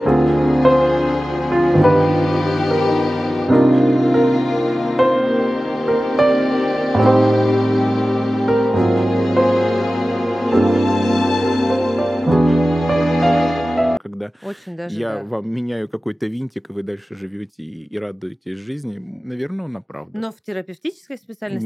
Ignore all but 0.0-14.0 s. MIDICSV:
0, 0, Header, 1, 3, 480
1, 0, Start_track
1, 0, Key_signature, -2, "minor"
1, 0, Tempo, 867052
1, 21, Time_signature, 4, 2, 24, 8
1, 3381, Tempo, 879765
1, 7672, End_track
2, 0, Start_track
2, 0, Title_t, "Grand piano"
2, 0, Program_c, 0, 0
2, 0, Control_c, 0, 64, 127
2, 0, Note_on_c, 0, 70, 69
2, 29, Control_c, 0, 64, 0
2, 29, Note_on_c, 0, 50, 48
2, 30, Note_on_c, 0, 38, 52
2, 35, Note_on_c, 0, 60, 45
2, 35, Note_on_c, 0, 65, 49
2, 37, Note_on_c, 0, 68, 55
2, 129, Control_c, 0, 64, 127
2, 324, Note_off_c, 0, 70, 0
2, 359, Note_on_c, 0, 72, 79
2, 831, Note_off_c, 0, 65, 0
2, 839, Note_on_c, 0, 65, 60
2, 955, Note_on_c, 0, 43, 49
2, 968, Note_off_c, 0, 72, 0
2, 969, Note_on_c, 0, 51, 42
2, 983, Note_off_c, 0, 38, 0
2, 983, Note_off_c, 0, 50, 0
2, 985, Note_on_c, 0, 59, 40
2, 986, Note_off_c, 0, 60, 0
2, 986, Note_off_c, 0, 65, 0
2, 987, Note_off_c, 0, 68, 0
2, 987, Control_c, 0, 64, 0
2, 1001, Note_on_c, 0, 65, 42
2, 1014, Note_on_c, 0, 67, 49
2, 1019, Note_on_c, 0, 71, 72
2, 1090, Control_c, 0, 64, 127
2, 1455, Note_off_c, 0, 71, 0
2, 1498, Note_on_c, 0, 70, 60
2, 1926, Note_off_c, 0, 43, 0
2, 1927, Note_on_c, 0, 48, 57
2, 1933, Note_off_c, 0, 51, 0
2, 1933, Note_on_c, 0, 55, 51
2, 1938, Note_on_c, 0, 62, 52
2, 1941, Note_off_c, 0, 59, 0
2, 1943, Note_off_c, 0, 65, 0
2, 1945, Control_c, 0, 64, 0
2, 1946, Note_on_c, 0, 63, 55
2, 1947, Note_off_c, 0, 70, 0
2, 1952, Note_on_c, 0, 65, 51
2, 1955, Note_on_c, 0, 70, 58
2, 1956, Note_off_c, 0, 67, 0
2, 2049, Control_c, 0, 64, 127
2, 2284, Note_off_c, 0, 70, 0
2, 2292, Note_on_c, 0, 70, 70
2, 2732, Note_off_c, 0, 70, 0
2, 2762, Note_on_c, 0, 72, 82
2, 3255, Note_on_c, 0, 70, 69
2, 3373, Note_off_c, 0, 72, 0
2, 3396, Note_off_c, 0, 70, 0
2, 3425, Note_on_c, 0, 74, 88
2, 3838, Note_on_c, 0, 45, 58
2, 3841, Note_off_c, 0, 55, 0
2, 3849, Note_on_c, 0, 55, 51
2, 3855, Note_off_c, 0, 48, 0
2, 3860, Note_off_c, 0, 62, 0
2, 3860, Note_off_c, 0, 74, 0
2, 3864, Note_off_c, 0, 63, 0
2, 3865, Note_on_c, 0, 60, 52
2, 3867, Note_off_c, 0, 65, 0
2, 3868, Control_c, 0, 64, 0
2, 3882, Note_on_c, 0, 63, 50
2, 3895, Note_on_c, 0, 67, 60
2, 3901, Note_on_c, 0, 72, 57
2, 3972, Control_c, 0, 64, 127
2, 4654, Note_off_c, 0, 72, 0
2, 4676, Note_on_c, 0, 70, 76
2, 4807, Note_off_c, 0, 45, 0
2, 4812, Note_off_c, 0, 55, 0
2, 4815, Note_on_c, 0, 44, 39
2, 4819, Note_off_c, 0, 60, 0
2, 4825, Control_c, 0, 64, 0
2, 4825, Note_on_c, 0, 54, 40
2, 4827, Note_on_c, 0, 60, 38
2, 4829, Note_off_c, 0, 63, 0
2, 4832, Note_off_c, 0, 70, 0
2, 4835, Note_off_c, 0, 67, 0
2, 4838, Note_on_c, 0, 65, 35
2, 4840, Note_on_c, 0, 70, 45
2, 4920, Control_c, 0, 64, 127
2, 5159, Note_on_c, 0, 72, 62
2, 5772, Note_off_c, 0, 72, 0
2, 5781, Note_off_c, 0, 44, 0
2, 5784, Note_off_c, 0, 60, 0
2, 5784, Note_off_c, 0, 65, 0
2, 5786, Note_off_c, 0, 54, 0
2, 5788, Note_on_c, 0, 43, 46
2, 5788, Note_on_c, 0, 58, 44
2, 5790, Control_c, 0, 64, 0
2, 5792, Note_on_c, 0, 55, 43
2, 5792, Note_on_c, 0, 60, 42
2, 5792, Note_on_c, 0, 65, 39
2, 5794, Note_off_c, 0, 70, 0
2, 5797, Note_on_c, 0, 69, 47
2, 5893, Control_c, 0, 64, 127
2, 6277, Note_on_c, 0, 70, 42
2, 6433, Note_on_c, 0, 72, 39
2, 6565, Note_off_c, 0, 70, 0
2, 6588, Note_on_c, 0, 74, 44
2, 6676, Note_off_c, 0, 72, 0
2, 6740, Note_on_c, 0, 40, 45
2, 6746, Note_off_c, 0, 43, 0
2, 6746, Note_off_c, 0, 58, 0
2, 6746, Note_on_c, 0, 52, 41
2, 6748, Note_off_c, 0, 55, 0
2, 6748, Note_off_c, 0, 60, 0
2, 6748, Note_off_c, 0, 65, 0
2, 6750, Control_c, 0, 64, 0
2, 6751, Note_off_c, 0, 69, 0
2, 6756, Note_on_c, 0, 62, 41
2, 6764, Note_on_c, 0, 66, 38
2, 6768, Note_on_c, 0, 68, 46
2, 6834, Note_off_c, 0, 74, 0
2, 6837, Control_c, 0, 64, 127
2, 7084, Note_on_c, 0, 74, 70
2, 7231, Note_off_c, 0, 74, 0
2, 7263, Note_on_c, 0, 77, 78
2, 7550, Note_off_c, 0, 77, 0
2, 7564, Note_on_c, 0, 76, 70
2, 7672, Note_off_c, 0, 40, 0
2, 7672, Note_off_c, 0, 52, 0
2, 7672, Note_off_c, 0, 62, 0
2, 7672, Note_off_c, 0, 66, 0
2, 7672, Note_off_c, 0, 68, 0
2, 7672, Note_off_c, 0, 76, 0
2, 7672, End_track
3, 0, Start_track
3, 0, Title_t, "String section"
3, 0, Program_c, 1, 48
3, 22, Note_on_c, 1, 60, 56
3, 22, Note_on_c, 1, 62, 51
3, 25, Note_on_c, 1, 68, 65
3, 29, Note_on_c, 1, 53, 65
3, 969, Note_off_c, 1, 60, 0
3, 969, Note_off_c, 1, 62, 0
3, 971, Note_off_c, 1, 68, 0
3, 982, Note_on_c, 1, 67, 79
3, 988, Note_on_c, 1, 59, 58
3, 989, Note_on_c, 1, 63, 59
3, 1923, Note_off_c, 1, 53, 0
3, 1930, Note_off_c, 1, 67, 0
3, 1934, Note_off_c, 1, 59, 0
3, 1934, Note_off_c, 1, 63, 0
3, 1945, Note_on_c, 1, 60, 57
3, 1949, Note_on_c, 1, 51, 61
3, 1949, Note_on_c, 1, 65, 66
3, 1953, Note_on_c, 1, 58, 56
3, 2895, Note_off_c, 1, 65, 0
3, 2899, Note_on_c, 1, 67, 68
3, 3848, Note_off_c, 1, 58, 0
3, 3865, Note_on_c, 1, 55, 57
3, 4799, Note_off_c, 1, 67, 0
3, 4801, Note_off_c, 1, 51, 0
3, 4811, Note_off_c, 1, 55, 0
3, 4815, Note_on_c, 1, 58, 60
3, 4817, Note_on_c, 1, 68, 69
3, 4818, Note_on_c, 1, 54, 66
3, 4821, Note_on_c, 1, 65, 59
3, 5764, Note_off_c, 1, 60, 0
3, 5772, Note_off_c, 1, 54, 0
3, 5772, Note_off_c, 1, 68, 0
3, 5787, Note_on_c, 1, 81, 74
3, 5789, Note_on_c, 1, 55, 58
3, 5791, Note_on_c, 1, 60, 57
3, 6722, Note_off_c, 1, 58, 0
3, 6726, Note_off_c, 1, 65, 0
3, 6736, Note_off_c, 1, 81, 0
3, 6737, Note_off_c, 1, 55, 0
3, 6738, Note_off_c, 1, 60, 0
3, 6754, Note_on_c, 1, 68, 73
3, 6755, Note_on_c, 1, 52, 69
3, 6757, Note_on_c, 1, 59, 61
3, 6758, Note_on_c, 1, 62, 62
3, 7672, Note_off_c, 1, 52, 0
3, 7672, Note_off_c, 1, 59, 0
3, 7672, Note_off_c, 1, 62, 0
3, 7672, Note_off_c, 1, 68, 0
3, 7672, End_track
0, 0, End_of_file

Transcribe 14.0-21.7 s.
когда Очень даже я да. вам меняю какой-то винтик, и вы дальше живете и, и радуетесь жизни. Наверное, он оправдан. Но в терапевтической специальности